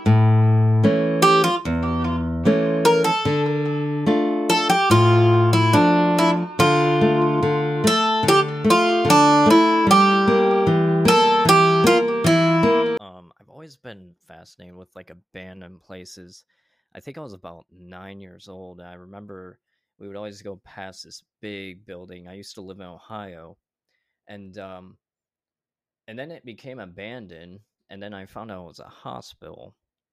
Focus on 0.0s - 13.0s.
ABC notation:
X:1
M:4/4
L:1/16
Q:1/4=74
K:Dm
V:1 name="Bouzouki"
z6 G F2 z4 z B A- | A z4 z A G F3 E D2 E2 | F6 A2 G2 F2 D2 E2 | G6 A2 G2 F2 E3 z |]
V:2 name="Nylon-string guitar"
A,,4 [E,A,^C]4 E,,4 [E,A,C]4 | D,4 [A,DF]4 A,,4 [F,A,D]4 | D,2 A,2 D,2 A,2 D,2 A,2 D,2 A,2 | G,2 B,2 E,2 B,2 E,2 B,2 E,2 B,2 |]